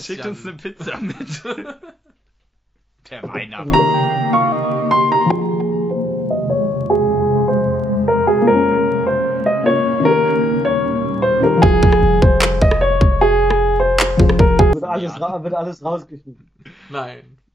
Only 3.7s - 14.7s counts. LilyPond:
<<
  \new Staff \with { instrumentName = "Soft synth lead" } { \time 4/4 \key f \minor \tempo 4 = 152 r8 g''4 f''8 ees''4 r4 | r1 | r1 | r1 |
r1 | r1 | r1 | }
  \new Staff \with { instrumentName = "Grand piano" } { \time 4/4 \key f \minor bes''4. des'''4. c'''8 bes''8 | aes'4. c''4 ees''8 des''4 | aes'4. c''4. bes'8 aes'8 | bes'4. c''4 ees''8 des''4 |
bes'4. des''4. c''8 bes'8 | aes'4. c''4 ees''8 des''4 | aes'4. c''4. bes'8 aes'8 | }
  \new Staff \with { instrumentName = "Felt piano" } { \time 4/4 \key f \minor <ees ees' g' bes'>1 | <f f' aes'>1~ | <f f' aes'>1 | <bes des' f' c''>2. <bes f' bes' des''>4 |
<ees ees' g' bes'>2.~ <ees ees' g' bes'>8 <ees ees' g' bes'>8 | <f f' aes'>1~ | <f f' aes'>2~ <f f' aes'>8 <f f' aes' c''>4. | }
  \new Staff \with { instrumentName = "Ambient pad" } { \clef bass \time 4/4 \key f \minor <ees bes g'>1 | <f, c aes>1~ | <f, c aes>1 | <des bes des'>1 |
<ees, bes, g>1 | r1 | r1 | }
  \new Staff \with { instrumentName = "808-style bass" } { \clef bass \time 4/4 \key f \minor r1 | r1 | r1 | r1 |
r1 | f,,8 f,,8 f,,8 f,,4 f,,4 f,,8~ | f,,2~ f,,8 f,,8 f,,8 f,,8 | }
  \new DrumStaff \with { instrumentName = "Drums" } \drummode { \time 4/4 r4 r4 r4 r4 | r4 r4 r4 r4 | r4 r4 r4 r4 | r4 r4 r4 r4 |
r4 r4 r4 r4 | bd8 bd16 ss16 r8 bd8 hc8 bd16 ss16 r8 bd8 | r8. ss16 r4 hc8 bd16 ss16 bd8 bd8 | }
>>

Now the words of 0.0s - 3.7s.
schickt uns eine Pizza mit. Der Da Weihnachtsmann.